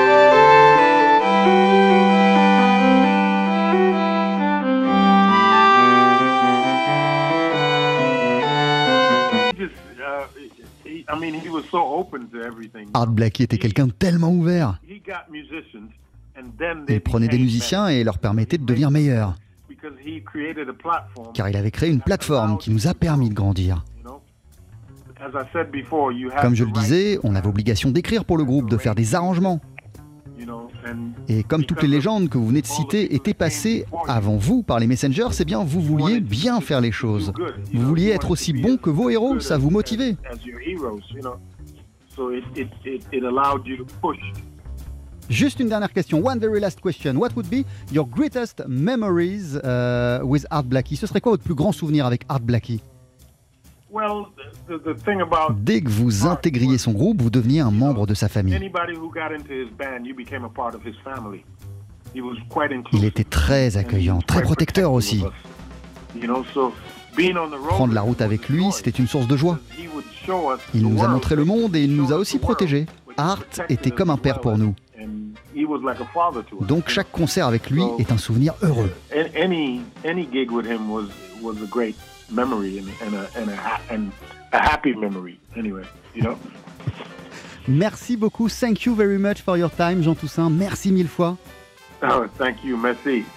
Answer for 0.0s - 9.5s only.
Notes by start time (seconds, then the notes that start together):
Already playing: C3 G4 A5
0.08 D5
0.32 D3 A4 C5
0.77 E3 D4 B4
1.00 A4
1.22 G3 E4 B4 G5
1.46 F#4
1.68 G4
1.90 F#4
2.12 E4
2.35 D4
2.58 B3
2.81 C4
3.03 D4
3.49 E4
3.72 F#4
3.94 E4
4.40 D4
4.63 C4
4.83 G2 G4 G5
5.29 A2 B5
5.53 A5
5.73 B2 G5
6.19 C3
6.40 B2
6.63 C3 E4
6.85 D3
7.30 E3
7.52 D3 B4 F#5
7.98 C3 E5
8.20 B2
8.42 D3 A4 F#5
8.86 C3 C5
9.09 B2
9.32 A2 B4 F#5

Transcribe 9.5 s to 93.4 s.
just, uh, I mean, he was so open to everything. Art Blakey était quelqu'un de tellement ouvert. He got musicians, and then they Il prenait des musiciens et leur permettait de devenir meilleurs. Car il avait créé une plateforme qui nous a permis de grandir. Comme je le disais, on avait obligation d'écrire pour le groupe, de faire des arrangements. Et comme toutes les légendes que vous venez de citer étaient passées avant vous par les messengers, c'est bien vous vouliez bien faire les choses. Vous vouliez être aussi bon que vos héros, ça vous motivait. Juste une dernière question, one very last question. What would be your greatest memories uh, with Art Blakey Ce serait quoi votre plus grand souvenir avec Art Blakey Dès que vous intégriez son groupe, vous deveniez un membre de sa famille. Il était très accueillant, très protecteur aussi. Prendre la route avec lui, c'était une source de joie. Il nous a montré le monde et il nous a aussi protégés. Art était comme un père pour nous. Donc chaque concert avec lui est un souvenir heureux. Memory and, and a and a ha- and a happy memory anyway. You know? Merci beaucoup. Thank you very much for your time, Jean Toussaint. Merci mille fois. Oh, thank you, merci.